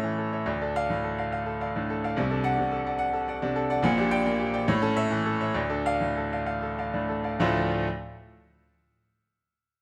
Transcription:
0.00 0.45 A2 loud
0.00 0.27 E3 medium
0.00 0.50 C#4 medium
0.00 0.18 A4 medium
0.00 0.33 C#5 medium
0.00 0.33 E5 loud
0.18 0.42 A4 medium
0.33 0.46 C#5 medium
0.33 0.46 E5 medium
0.46 2.12 D2 loud
0.46 0.70 D5 medium
0.61 0.84 D4 medium
0.61 0.84 A4 medium
0.76 0.89 D5 medium
0.76 0.89 F5 loud
0.90 1.13 A2 medium
1.04 1.27 A4 medium
1.18 1.31 D5 medium
1.18 1.31 F5 medium
1.32 1.55 F5 medium
1.46 1.69 A4 medium
1.61 1.74 D5 medium
1.61 1.74 F5 medium
1.76 1.98 A2 medium
1.76 1.98 D4 medium
1.90 2.12 A4 medium
2.04 2.16 D5 medium
2.04 2.17 F5 medium
2.16 3.79 C2 loud
2.16 2.56 C3 loud
2.16 2.40 D5 medium
2.31 2.53 D4 medium
2.31 2.53 A4 medium
2.43 2.57 D5 medium
2.43 2.57 F#5 loud
2.58 2.80 C3 medium
2.72 2.94 A4 medium
2.86 2.99 D5 medium
2.86 2.97 F#5 medium
2.99 3.21 F#5 loud
3.13 3.36 A4 medium
3.28 3.40 D5 medium
3.28 3.41 F#5 medium
3.42 3.64 C3 loud
3.42 3.64 D4 medium
3.56 3.78 A4 medium
3.70 3.82 D5 loud
3.70 3.83 F#5 loud
3.83 4.65 A#1 loud
3.83 4.66 A#2 loud
3.83 4.06 D5 loud
3.98 4.20 D4 loud
3.98 4.20 G4 loud
4.11 4.24 D5 loud
4.11 4.24 G5 loud
4.26 4.48 A#3 loud
4.39 4.62 G4 medium
4.53 4.66 D5 medium
4.53 4.67 G5 loud
4.68 5.53 A2 loud
4.68 4.91 C#5 loud
4.82 5.05 C#4 medium
4.82 5.05 A4 loud
4.96 5.10 C#5 medium
4.96 5.10 E5 loud
5.11 5.35 E3 loud
5.26 5.50 A4 medium
5.41 5.54 C#5 medium
5.41 5.54 E5 loud
5.54 7.36 D2 loud
5.54 5.80 D5 medium
5.70 5.95 D4 medium
5.70 5.95 A4 medium
5.86 6.00 D5 medium
5.86 6.00 F5 loud
6.01 6.26 A2 medium
6.17 6.42 A4 medium
6.32 6.46 D5 medium
6.32 6.45 F5 medium
6.46 6.72 F5 medium
6.62 6.88 A4 medium
6.78 6.92 D5 medium
6.78 6.93 F5 medium
6.93 7.19 A2 medium
6.93 7.19 D4 medium
7.09 7.34 A4 medium
7.24 7.39 D5 medium
7.24 7.39 F5 medium
7.40 7.74 D2 loud
7.40 7.74 A2 loud
7.40 7.75 F3 loud
7.40 7.75 A3 loud
7.40 7.75 D4 loud
7.40 7.75 F4 loud

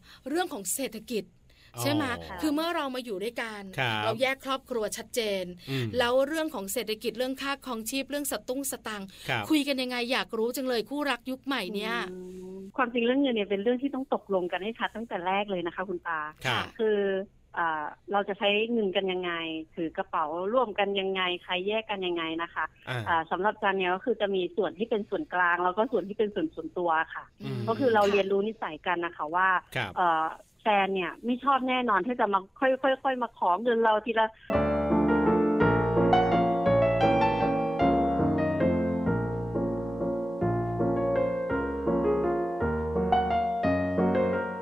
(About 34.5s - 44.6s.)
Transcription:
34.53 34.90 D2 medium
34.53 35.09 D5 medium
34.90 35.23 F3 medium
34.90 35.23 A3 medium
34.90 35.24 D4 medium
35.08 35.26 A#4 medium
35.26 35.58 F3 soft
35.26 35.58 A3 medium
35.26 35.58 D4 medium
35.26 35.61 A4 medium
35.60 35.96 A#1 medium
35.60 36.14 A#4 medium
35.96 36.28 F3 medium
35.96 36.28 A#3 medium
35.96 36.28 C#4 medium
36.13 36.31 F#5 medium
36.32 36.63 F3 soft
36.32 36.63 A#3 medium
36.32 36.64 C#4 medium
36.32 36.66 F5 medium
36.66 37.01 A#1 medium
36.66 36.83 C#5 medium
36.82 37.01 E5 medium
37.01 37.38 E3 medium
37.01 37.38 A#3 medium
37.01 37.38 C#4 medium
37.01 37.22 G5 loud
37.21 37.42 A5 medium
37.40 37.75 E3 soft
37.40 37.75 A#3 soft
37.40 37.75 C#4 medium
37.40 37.78 G5 medium
37.79 38.17 C#2 medium
37.79 38.15 F3 soft
37.79 38.15 A#3 soft
37.79 38.15 C#4 soft
37.79 38.39 F5 medium
38.19 38.60 F#2 medium
38.19 38.57 D#3 soft
38.19 38.57 A#3 soft
38.19 38.58 D#4 soft
38.38 38.60 D#5 medium
38.60 39.05 F2 soft
38.60 39.02 F3 soft
38.60 39.03 A3 soft
38.60 39.03 C4 soft
38.60 39.06 C5 medium
39.06 39.53 A#1 soft
39.06 40.00 A#4 medium
39.55 39.96 F3 soft
39.55 39.96 A#3 soft
39.55 39.96 C#4 soft
40.00 40.38 F3 soft
40.00 40.38 A#3 soft
40.00 40.38 C#4 soft
40.41 40.79 A#1 soft
40.41 40.99 F4 medium
40.79 41.48 F3 soft
40.79 41.48 A#3 soft
40.79 41.49 C#4 soft
40.96 41.16 C#5 medium
41.16 41.51 C5 medium
41.50 41.85 C#2 soft
41.50 42.05 A#4 medium
41.86 42.56 F3 soft
41.86 42.56 A#3 soft
41.86 42.56 C#4 medium
42.04 42.24 G#4 medium
42.24 42.59 F4 medium
42.60 42.95 D#2 soft
42.60 43.13 A#4 medium
42.95 43.60 F#3 soft
42.95 43.60 A#3 medium
42.95 43.60 F#4 medium
43.12 43.30 F#5 medium
43.30 43.64 F5 medium
43.63 43.97 F#2 medium
43.63 44.16 D#5 medium
43.98 44.62 F#3 medium
43.98 44.62 A#3 medium
43.98 44.62 F#4 medium
44.15 44.33 C5 medium
44.33 44.62 A#4 medium

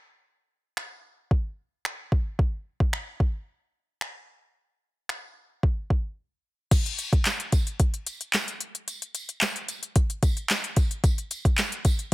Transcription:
0.77 finger snap loud
1.31 kick medium
1.85 finger snap loud
2.12 kick medium
2.39 kick loud
2.80 kick loud
2.93 finger snap loud
3.20 kick medium
4.01 finger snap loud
5.09 finger snap loud
5.63 kick medium
5.90 kick medium
6.71 kick loud
6.71 closed hi-hat medium
6.71 crash loud
6.71 tambourine soft
6.86 closed hi-hat medium
6.98 closed hi-hat medium
6.98 tambourine medium
7.13 kick loud
7.13 closed hi-hat soft
7.25 snare medium
7.25 clap loud
7.25 closed hi-hat loud
7.25 tambourine medium
7.40 closed hi-hat medium
7.52 kick medium
7.52 closed hi-hat medium
7.52 tambourine medium
7.67 closed hi-hat soft
7.80 kick loud
7.80 closed hi-hat medium
7.94 closed hi-hat medium
8.07 closed hi-hat medium
8.07 tambourine soft
8.21 closed hi-hat soft
8.33 snare loud
8.33 clap loud
8.33 closed hi-hat loud
8.33 tambourine medium
8.48 closed hi-hat medium
8.61 closed hi-hat medium
8.75 closed hi-hat medium
8.88 closed hi-hat medium
8.88 tambourine medium
9.02 closed hi-hat medium
9.15 closed hi-hat medium
9.15 tambourine medium
9.29 closed hi-hat medium
9.41 snare medium
9.41 clap loud
9.41 closed hi-hat loud
9.41 tambourine medium
9.56 closed hi-hat medium
9.68 closed hi-hat medium
9.68 tambourine medium
9.83 closed hi-hat soft
9.96 kick loud
9.96 closed hi-hat medium
10.10 closed hi-hat medium
10.23 kick loud
10.23 closed hi-hat medium
10.23 tambourine soft
10.37 closed hi-hat soft
10.50 snare loud
10.50 clap loud
10.50 closed hi-hat loud
10.50 tambourine medium
10.64 closed hi-hat medium
10.76 kick medium
10.76 closed hi-hat medium
10.76 tambourine soft
10.91 closed hi-hat medium
11.04 kick loud
11.04 closed hi-hat medium
11.04 tambourine medium
11.18 closed hi-hat medium
11.31 closed hi-hat medium
11.31 tambourine medium
11.45 kick loud
11.45 closed hi-hat medium
11.58 snare medium
11.58 clap loud
11.58 closed hi-hat loud
11.58 tambourine medium
11.72 closed hi-hat medium
11.85 kick medium
11.85 closed hi-hat medium
11.85 tambourine medium
11.99 closed hi-hat medium

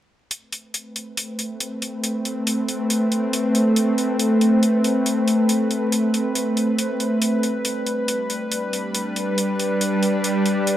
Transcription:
0.31 7.18 A3 medium
0.31 7.18 C4 medium
0.31 10.76 B4 medium
0.31 closed hi-hat medium
0.53 closed hi-hat soft
0.74 closed hi-hat medium
0.96 closed hi-hat medium
1.17 closed hi-hat medium
1.39 closed hi-hat medium
1.60 closed hi-hat medium
1.82 closed hi-hat medium
2.04 closed hi-hat medium
2.25 closed hi-hat soft
2.47 closed hi-hat medium
2.68 closed hi-hat medium
2.90 closed hi-hat medium
3.12 closed hi-hat soft
3.33 closed hi-hat medium
3.55 closed hi-hat medium
3.76 closed hi-hat medium
3.98 closed hi-hat soft
4.19 closed hi-hat medium
4.41 closed hi-hat soft
4.63 closed hi-hat medium
4.84 closed hi-hat medium
5.06 closed hi-hat medium
5.28 closed hi-hat medium
5.49 closed hi-hat medium
5.71 closed hi-hat soft
5.92 closed hi-hat medium
6.14 closed hi-hat soft
6.35 closed hi-hat medium
6.57 closed hi-hat soft
6.78 closed hi-hat medium
7.00 closed hi-hat soft
7.22 10.76 G3 medium
7.22 10.76 D4 medium
7.22 closed hi-hat medium
7.43 closed hi-hat soft
7.65 closed hi-hat medium
7.87 closed hi-hat soft
8.08 closed hi-hat medium
8.30 closed hi-hat soft
8.52 closed hi-hat medium
8.73 closed hi-hat soft
8.95 closed hi-hat medium
9.16 closed hi-hat soft
9.38 closed hi-hat medium
9.60 closed hi-hat soft
9.81 closed hi-hat medium
10.03 closed hi-hat soft
10.24 closed hi-hat medium
10.46 closed hi-hat soft
10.67 closed hi-hat medium

